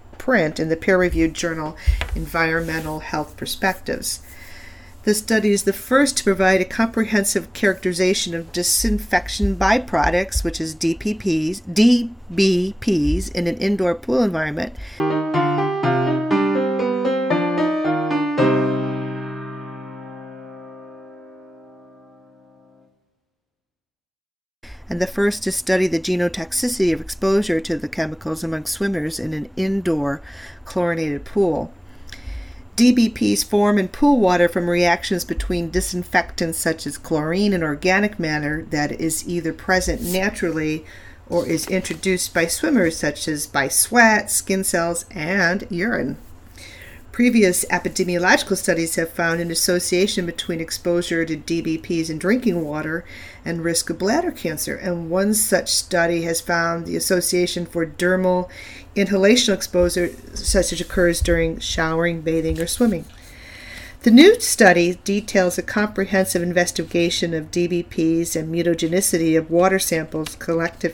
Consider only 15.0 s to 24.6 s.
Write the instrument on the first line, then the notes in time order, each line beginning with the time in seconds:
grand piano
Already playing: D#3
15.10 D#4
15.34 D3 F4
15.58 G4
15.83 C3 F4
16.07 D#4
16.31 G3 D4
16.55 C4
16.79 B3
17.05 C4
17.30 F3 D4 D5
17.58 D#4
17.84 D#3 F4
18.11 D4
18.38 C3 G3 C4 D#4 C5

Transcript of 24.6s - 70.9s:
and the first to study the genotoxicity of exposure to the chemicals among swimmers in an indoor chlorinated pool. DBPs form in pool water from reactions between disinfectants such as chlorine and organic matter that is either present naturally or is introduced by swimmers, such as by sweat, skin cells, and urine. Previous epidemiological studies have found an association between exposure to DBPs in drinking water and risk of bladder cancer, and one such study has found the association for dermal inhalational exposure, such as occurs during showering, bathing, or swimming. The new study details a comprehensive investigation of DBPs and mutagenicity of water samples collected